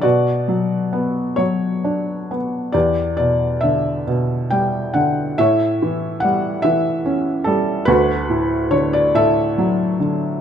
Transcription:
<<
  \new Staff \with { instrumentName = "Felt piano" } { \time 6/8 \key e \dorian \tempo 4. = 46 << { d''4. cis''4 r8 | d''8 d''8 e''4 g''8 fis''8 | e''4 fis''8 e''4 a'8 | b'4 cis''16 d''16 e''4. | } \\ { fis'4. r4. | g'4. r4. | cis''4. r4. | fis'4. a'4. | } >> }
  \new Staff \with { instrumentName = "Felt piano" } { \clef bass \time 6/8 \key e \dorian b,8 fis8 b8 fis8 d'8 b8 | e,8 b,8 d8 b,8 g8 d8 | a,8 e8 g8 e8 cis'8 g8 | d,8 a,8 d8 a,8 fis8 d8 | }
>>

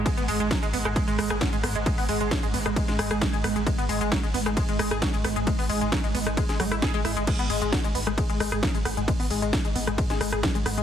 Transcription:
<<
  \new Staff \with { instrumentName = "Synth arpeggio sound" } { \clef bass \time 4/4 \key gis \minor \tempo 4 = 133 gis16 b16 gis16 gis16 fis16 gis16 b16 gis16 gis16 gis16 gis16 gis'16 fis16 gis16 b16 gis16 | gis16 b16 gis16 gis16 fis16 gis16 b16 gis16 gis16 gis16 gis16 gis'16 fis16 gis16 b16 gis16 | gis16 b16 gis16 gis16 fis16 gis16 b16 gis16 gis16 gis16 gis16 gis'16 fis16 gis16 b16 gis16 | gis16 b16 gis16 gis16 fis16 gis16 b16 gis16 gis16 gis16 fis16 e'16 gis'16 gis16 e'16 gis16 |
gis16 b16 gis16 gis16 fis16 gis16 b16 gis16 gis16 gis16 gis16 gis'16 fis16 gis16 b16 gis16 | gis16 b16 gis16 gis16 fis16 gis16 b16 gis16 gis16 gis16 gis16 gis'16 fis16 gis16 b16 gis16 | }
  \new Staff \with { instrumentName = "Synth drone" } { \clef bass \time 4/4 \key gis \minor <gis, gis>1~ | <gis, gis>1~ | <gis, gis>1~ | <gis, gis>1 |
<gis, gis>1~ | <gis, gis>1 | }
  \new Staff \with { instrumentName = "Sub bass" } { \clef bass \time 4/4 \key gis \minor r16 gis,,16 gis,,16 gis,,16 r16 gis,,16 gis,,16 gis,,16 r16 gis,,16 gis,,16 gis,,16 r16 gis,,16 gis,,16 gis,,16 | r16 gis,,16 gis,,16 gis,,16 r16 gis,,16 gis,,16 gis,,16 r16 gis,,16 gis,,16 gis,,16 r16 gis,,16 gis,,16 gis,,16 | r16 gis,,16 gis,,16 gis,,16 r16 gis,,16 gis,,16 gis,,16 r16 gis,,16 gis,,16 gis,,16 r16 gis,,16 gis,,16 gis,,16 | r16 gis,,16 gis,,16 gis,,16 r16 gis,,16 gis,,16 gis,,16 r16 gis,,16 gis,,16 gis,,16 r16 gis,,16 gis,,16 gis,,16 |
r16 gis,,16 gis,,16 gis,,16 r16 gis,,16 gis,,16 gis,,16 r16 gis,,16 gis,,16 gis,,16 r16 gis,,16 gis,,16 gis,,16 | r16 gis,,16 gis,,16 gis,,16 r16 gis,,16 gis,,16 gis,,16 r16 gis,,16 gis,,16 gis,,16 r16 gis,,16 gis,,16 gis,,16 | }
  \new DrumStaff \with { instrumentName = "Drums" } \drummode { \time 4/4 <hh bd cymr>16 hh16 hho16 hh16 <hh bd cymr sn>16 hh16 hho16 <hh ss>16 <hh bd cymr>16 hh16 <hho ss>16 <hh ss>16 <hh bd cymr sn>16 hh16 <hho ss>16 hh16 | <hh bd cymr>16 hho16 hho16 hh16 <hh bd cymr sn>16 hh16 hho16 <hh ss>16 <hh bd cymr>16 <hh sn>16 <hho ss>16 <hh ss>16 <hh bd cymr sn>16 hh16 <hho ss>16 hh16 | <hh bd cymr>16 hh16 hho16 hh16 <hh bd cymr sn>16 hh16 hho16 <hh ss>16 <hh bd cymr>16 hh16 <hho ss>16 <hh ss>16 <hh bd cymr sn>16 hh16 <hho ss>16 hh16 | <hh bd cymr>16 hho16 hho16 hh16 <hh bd cymr sn>16 hh16 hho16 <hh ss>16 <hh bd cymr>16 <hh sn>16 <hho ss>16 <hh ss>16 <hh bd cymr sn>16 hh16 <hho ss>16 hh16 |
<cymc hh bd cymr>16 hh16 hho16 hh16 <hh bd cymr sn>16 hh16 hho16 <hh ss>16 <hh bd cymr>16 hh16 <hho ss>16 <hh ss>16 <hh bd cymr sn>16 hh16 <hho ss>16 hh16 | <hh bd cymr>16 hho16 hho16 hh16 <hh bd cymr sn>16 hh16 hho16 <hh ss>16 <hh bd cymr>16 <hh sn>16 <hho ss>16 <hh ss>16 <hh bd cymr sn>16 hh16 <hho ss>16 hh16 | }
>>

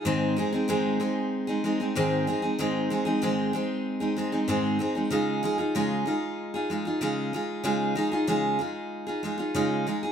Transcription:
\new Staff \with { instrumentName = "Steel-string acoustic guitar" } { \time 4/4 \key des \major \tempo 4 = 95 <aes, ees aes c' ees' aes'>8 <aes c' ees' aes'>16 <aes c' ees' aes'>16 <aes, ees aes c' ees' aes'>8 <aes c' ees' aes'>8. <aes c' ees' aes'>16 <aes c' ees' aes'>16 <aes c' ees' aes'>16 <aes, ees aes c' ees' aes'>8 <aes c' ees' aes'>16 <aes c' ees' aes'>16 | <aes, ees aes c' ees' aes'>8 <aes c' ees' aes'>16 <aes c' ees' aes'>16 <aes, ees aes c' ees' aes'>8 <aes c' ees' aes'>8. <aes c' ees' aes'>16 <aes c' ees' aes'>16 <aes c' ees' aes'>16 <aes, ees aes c' ees' aes'>8 <aes c' ees' aes'>16 <aes c' ees' aes'>16 | <des aes ees' f' aes'>8 <aes ees' f' aes'>16 <ees' f' aes'>16 <des aes ees' f' aes'>8 <aes ees' f' aes'>8. <ees' f' aes'>16 <aes ees' f' aes'>16 <ees' f' aes'>16 <des aes ees' f' aes'>8 <aes ees' f' aes'>8 | <des aes ees' f' aes'>8 <aes ees' f' aes'>16 <ees' f' aes'>16 <des aes ees' f' aes'>8 <aes ees' f' aes'>8. <ees' f' aes'>16 <aes ees' f' aes'>16 <ees' f' aes'>16 <des aes ees' f' aes'>8 <aes ees' f' aes'>16 <ees' f' aes'>16 | }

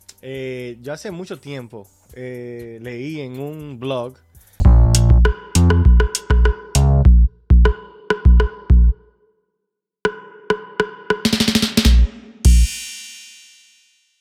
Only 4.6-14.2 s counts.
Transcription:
<<
  \new Staff \with { instrumentName = "Analog synth bass" } { \clef bass \time 4/4 \key bes \minor \tempo 4 = 100 bes,,4 r8 f,8 r4. des,8 | r1 | r1 | r1 | }
  \new DrumStaff \with { instrumentName = "Drums" } \drummode { \time 4/4 bd8 hh16 bd16 ss8 hh16 ss16 bd16 ss16 hh16 <bd ss>16 ss8 hh8 | bd8. bd16 ss8. ss16 bd16 ss8 bd16 r4 | r4 ss8. ss16 r16 ss8 ss16 sn32 sn32 sn32 sn32 sn32 sn16 sn32 | <bd sn>4 <cymc bd>4 r4 r4 | }
>>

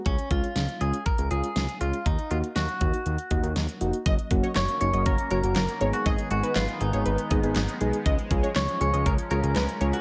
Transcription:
<<
  \new Staff \with { instrumentName = "Analog polysynth" } { \time 4/4 \key cis \mixolydian \tempo 4 = 120 r1 | r1 | dis''16 r8 cis''16 cis''16 r8 dis''16 cis''8 cis''16 r16 ais'16 r16 cis''16 r16 | dis''16 r8 b'16 b'16 r8 cis''16 b'8 dis''16 r4 r16 |
dis''16 r8 cis''16 cis''16 r8 dis''16 cis''8 cis''16 r16 b'16 r16 cis''16 r16 | }
  \new Staff \with { instrumentName = "Clean electric guitar" } { \time 4/4 \key cis \mixolydian cis'8 eis'4 gis'8 ais'8 gis'4 eis'8 | dis'8 eis'8 fis'2 r4 | r4 cis''8 cis''8 ais'8 ais'4~ ais'16 fis'16 | gis'8 fis'8 eis'8 dis'2 r8 |
r4 cis''8 cis''8 ais'8 ais'4~ ais'16 fis'16 | }
  \new Staff \with { instrumentName = "Synth keys" } { \time 4/4 \key cis \mixolydian r8 <gis cis' eis'>16 r8. <gis cis' eis'>16 r8. <gis cis' eis'>16 r8. <gis cis' eis'>16 r16 | r8 <ais dis' fis'>16 r8. <ais dis' fis'>16 r8. <ais dis' fis'>16 r8. <ais dis' fis'>16 r16 | r8 <fis ais cis' fis'>16 r8. <fis ais cis' dis'>16 <fis ais cis' fis'>16 r8 <fis ais cis' fis'>16 <fis ais cis' fis'>16 r8 <gis b dis' gis'>8~ | <gis b dis' gis'>16 r16 <gis b dis' gis'>16 r8. <gis b dis' gis'>16 <gis b dis' gis'>16 r8 <gis b dis' gis'>16 <gis b dis' gis'>16 r8 <gis b dis' gis'>16 r16 |
r8 <gis cis' eis' gis'>16 r8. <gis cis' eis' gis'>16 <gis cis' eis' gis'>16 r8 <gis cis' eis' gis'>16 <gis cis' eis' gis'>16 r8 <gis cis' eis' gis'>16 r16 | }
  \new Staff \with { instrumentName = "Analog synth pad" } { \time 4/4 \key cis \mixolydian << { r1 | r1 | <fis cis'>2.~ <fis cis'>8 <dis b>8~ | <dis b>1 |
<eis cis'>1 | } \\ { r1 | r1 | ais2.~ ais8 gis8~ | gis1~ |
gis1 | } >> }
  \new Staff \with { instrumentName = "Analog synth bass" } { \clef bass \time 4/4 \key cis \mixolydian cis,16 r16 cis,16 r16 cis,16 r16 cis,16 r8 cis,16 cis,16 r16 cis,16 r16 cis,16 r16 | dis,16 r16 dis,16 r16 dis,16 r16 dis,16 r16 dis,16 r16 dis,16 dis,16 dis,16 r16 eis,,16 r16 | fis,,16 r16 fis,,16 r16 fis,,16 r16 fis,,16 fis,,16 fis,,16 r16 fis,,16 fis,,16 fis,,16 r16 gis,,16 r16 | gis,,16 r16 gis,,16 r16 gis,,16 r16 gis,,16 gis,,16 gis,,16 r16 gis,,16 gis,,16 gis,,16 r16 b,,16 r16 |
cis,16 r16 cis,16 r16 cis,16 r16 cis,16 cis,16 cis,16 r16 cis,16 cis,16 cis,16 r16 cis,16 r16 | }
  \new DrumStaff \with { instrumentName = "Drums" } \drummode { \time 4/4 <hh bd>16 hh16 <hh bd>16 hh16 <hh sn>16 hh16 hh16 hh16 <hh bd>16 hh16 hh16 hh16 <hh sn>16 hh16 hh16 hh16 | <hh bd>16 hh16 hh16 hh16 <hh sn>16 hh16 <hh bd>16 hh16 hh16 hh16 <hh bd>16 hh16 <hh sn>16 hh16 hh16 hh16 | <hh bd>16 hh16 <hh bd>16 hh16 <hc hh sn>16 hh16 hh16 hh16 <hh bd>16 hh16 hh16 hh16 <hc hh sn>16 hh16 hh16 hh16 | <hh bd>16 hh16 hh16 hh16 <hc hh sn>16 hh16 hh16 hh16 hh16 hh16 <hh bd>16 hh16 <hc hh sn>16 hh16 hh16 hh16 |
<hh bd>16 hh16 <hh bd>16 hh16 <hc hh sn>16 hh16 hh16 hh16 <hh bd>16 hh16 hh16 hh16 <hc hh sn>16 hh16 hh16 hh16 | }
>>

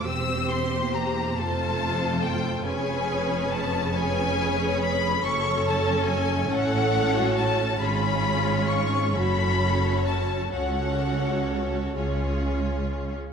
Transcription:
<<
  \new Staff \with { instrumentName = "Violin section" } { \time 6/8 \key f \major \tempo 4. = 46 e'''8 c'''8 bes''8 a''4 g''8 | \key fis \minor gis''4 a''8 gis''4 b''8 | cis'''8 a''8 gis''8 fis''4 a''8 | b''4 cis'''8 b''4 a''8 |
fis''4. r4. | }
  \new Staff \with { instrumentName = "Violin section" } { \time 6/8 \key f \major <g' c''>4. <a' c''>4. | \key fis \minor <b' cis''>4. <b' cis''>4. | <a' cis''>4. <a' cis''>4. | <gis' cis''>4. <a' cis''>4. |
<a' cis''>4. <gis' cis''>4~ <gis' cis''>16 r16 | }
  \new Staff \with { instrumentName = "Viola section" } { \time 6/8 \key f \major << { g'4. f'4. | \key fis \minor gis'4. gis'4. | a'4. a'8. fis'8. | eis'4. fis'4. |
fis'4. eis'4~ eis'16 r16 | } \\ { c'8. bes8. a4. | cis'4. cis'4. | cis'4. cis'4. | cis'4. cis'4. |
cis'4. cis'4~ cis'16 r16 | } >> }
  \new Staff \with { instrumentName = "Cello section" } { \clef bass \time 6/8 \key f \major e,4. f,4. | \key fis \minor eis,2. | fis,4. a,4. | gis,4. fis,4. |
cis,4. cis,4~ cis,16 r16 | }
  \new Staff \with { instrumentName = "Double bass section" } { \clef bass \time 6/8 \key f \major e,,4. f,,4. | \key fis \minor eis,,2. | fis,,4. a,,4. | gis,,4. fis,,4. |
cis,4. cis,4~ cis,16 r16 | }
>>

